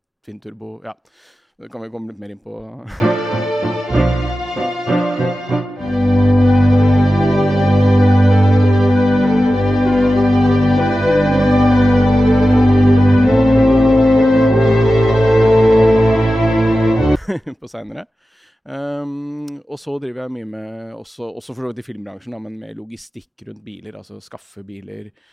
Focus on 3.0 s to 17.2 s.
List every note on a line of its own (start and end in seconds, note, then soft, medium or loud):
3.00 3.08 A2 soft
3.00 3.29 F3 soft
3.00 3.29 D4 soft
3.00 3.90 A4 soft
3.00 3.90 D5 soft
3.32 3.40 A2 soft
3.32 3.40 F3 soft
3.32 3.40 C4 soft
3.62 3.71 A2 soft
3.62 3.70 F3 soft
3.62 3.70 D4 soft
3.93 4.22 B1 soft
3.93 4.03 B2 soft
3.93 4.22 F3 soft
3.93 4.22 D4 soft
3.93 5.57 F4 soft
3.93 5.57 F5 soft
4.56 4.65 B2 soft
4.56 4.64 F3 soft
4.56 4.64 D4 soft
4.87 4.96 B2 soft
4.87 5.16 F3 soft
4.87 5.16 D4 soft
5.18 5.27 B2 soft
5.18 5.26 F3 soft
5.18 5.26 C5 soft
5.50 5.58 B2 soft
5.50 5.58 F3 soft
5.50 5.58 D4 soft
5.80 9.50 G1 soft
5.80 9.49 G2 soft
5.80 7.01 B3 medium
5.80 9.50 B4 soft
5.80 9.50 D5 soft
5.80 9.49 G5 soft
6.43 6.72 B4 soft
6.74 7.04 A4 soft
7.06 7.36 E4 soft
7.06 7.66 G4 soft
7.38 7.52 D4 soft
7.52 7.67 C4 soft
7.68 8.28 B3 medium
7.68 7.98 G4 soft
7.99 8.29 B4 soft
8.30 9.52 B3 medium
8.30 8.61 A4 soft
8.62 8.92 G4 soft
8.92 9.22 B4 soft
9.24 9.55 A4 soft
9.54 13.23 G1 soft
9.54 13.23 G2 soft
9.54 10.76 B3 medium
9.54 9.85 G4 soft
9.54 13.23 B4 soft
9.54 13.23 D5 soft
9.54 13.23 G5 soft
9.87 10.17 F4 soft
10.17 10.77 G4 soft
10.78 11.09 E4 medium
10.78 11.40 B4 soft
11.10 11.25 D4 soft
11.27 11.41 C4 soft
11.41 12.02 B3 medium
11.41 11.71 D5 soft
11.72 12.03 B4 soft
12.03 13.25 B3 medium
12.03 12.65 A4 medium
12.65 12.96 G4 soft
12.97 13.27 B4 soft
13.27 17.01 A1 soft
13.27 17.00 A2 soft
13.27 14.52 C4 medium
13.27 16.96 A4 soft
13.27 13.58 A4 soft
13.27 16.96 C5 soft
13.27 16.96 E5 soft
13.58 13.89 G4 soft
13.89 14.20 A4 soft
14.20 14.51 C5 soft
14.52 15.14 G4 medium
14.52 14.83 C5 soft
14.84 15.14 A4 soft
15.14 16.21 A4 medium
15.14 15.44 C5 soft
15.45 17.00 E4 medium
16.38 16.99 E4 medium
16.99 17.16 D2 soft
16.99 17.16 D3 soft
16.99 17.16 D4 medium
16.99 17.16 F#4 soft
16.99 17.16 A4 soft
16.99 17.16 C5 soft
16.99 17.16 F#5 soft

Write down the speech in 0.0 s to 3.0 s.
Twin Turbo Ja, det kan vi komme litt mer inn på,